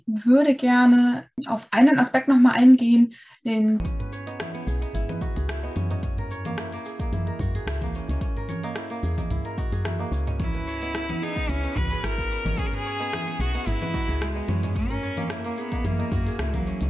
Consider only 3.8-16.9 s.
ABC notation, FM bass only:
X:1
M:4/4
L:1/16
Q:"Swing 16ths" 1/4=110
K:C#dor
V:1 name="FM bass" clef=bass
z6 B,,, z G,,, z2 C,,2 z F,,2- | F,,4- F,, z3 F,, z F,, z C,,2 z C,, | z6 E,, z C,, z2 F,,2 z C,,2- | C,,4- C,, z3 C,, z C,, z G,,,2 z G,,, |
z6 B,,, z G,,, z2 C,,2 z F,,2- | F,,4- F,, z3 F,, z F,, z C,,2 z C,, |]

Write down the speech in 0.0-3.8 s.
würde gerne auf einen Aspekt nochmal eingehen, den